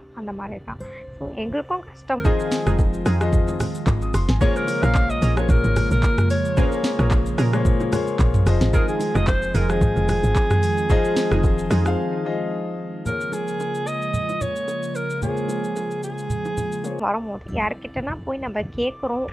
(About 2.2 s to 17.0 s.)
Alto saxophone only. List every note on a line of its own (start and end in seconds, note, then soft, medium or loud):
2.25 2.79 G#4 medium
4.41 4.58 C#5 loud
4.56 4.85 A#4 medium
4.83 5.12 F5 loud
5.10 5.37 D#5 loud
5.37 5.51 C#5 loud
5.50 5.91 A#4 loud
5.91 6.28 A#4 medium
6.31 6.81 C#5 medium
8.74 8.88 A#4 loud
8.89 9.17 G#4 medium
9.16 9.27 D#5 loud
9.28 9.57 C5 loud
9.55 9.71 A#4 loud
9.70 12.52 G#4 loud
13.06 13.35 A#4 medium
13.33 13.89 G#4 medium
13.87 14.43 D#5 loud
14.42 14.97 C#5 loud
14.96 15.22 A#4 medium
15.23 15.99 G#4 medium
16.04 17.00 G#4 medium